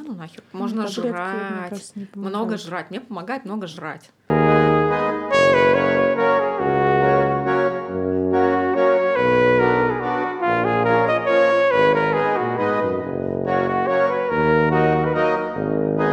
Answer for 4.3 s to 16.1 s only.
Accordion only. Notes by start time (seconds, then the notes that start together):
4.46 G#3 B3 D#4
4.89 G#3 B3 D#4
5.74 F#3 A#3 C#4
6.17 F#3 A#3 C#4
7.01 F#3 A#3 C#4
7.45 F#3 A#3 C#4
8.32 F#3 A#3 C#4
8.76 F#3 A#3 C#4
9.60 F#3 B3 D4
10.01 F#3 B3 D4
10.87 F3 A#3 C#4
11.29 F3 A#3 C#4
12.14 G#3 B3 D#4
12.57 G#3 B3 D#4
13.46 F#3 A#3 C#4
13.88 F#3 A#3 C#4
14.72 F#3 A#3 D#4
15.15 F#3 A#3 D#4
15.98 G#3 B3 D#4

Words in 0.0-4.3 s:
ну нахер. Можно мне жрать. кажется, много жрать. Мне помогает много жрать.